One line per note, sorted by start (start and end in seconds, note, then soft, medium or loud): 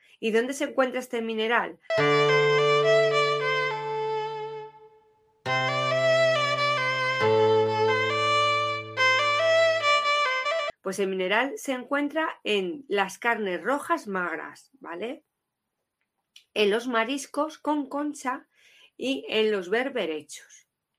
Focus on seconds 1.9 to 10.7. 1.90 2.02 E5 medium
1.98 4.58 D3 medium
1.98 2.31 D5 medium
2.29 2.60 C5 medium
2.58 2.84 D5 medium
2.85 3.11 E5 medium
3.13 3.40 D5 medium
3.42 3.72 C5 medium
3.71 4.59 A4 medium
5.46 7.22 C3 medium
5.46 5.70 C5 medium
5.68 5.93 D5 medium
5.92 6.37 E5 medium
6.36 6.57 D5 medium
6.58 6.79 D5 medium
6.77 7.24 C5 medium
7.20 9.79 A2 medium
7.20 7.66 A4 medium
7.68 7.90 A4 medium
7.89 8.11 C5 medium
8.10 8.73 D5 loud
8.98 9.21 C5 loud
9.19 9.41 D5 medium
9.39 9.81 E5 loud
9.82 10.01 D5 loud
10.05 10.27 D5 medium
10.25 10.44 C5 medium
10.45 10.53 D5 medium
10.51 10.61 E5 medium
10.59 10.69 D5 medium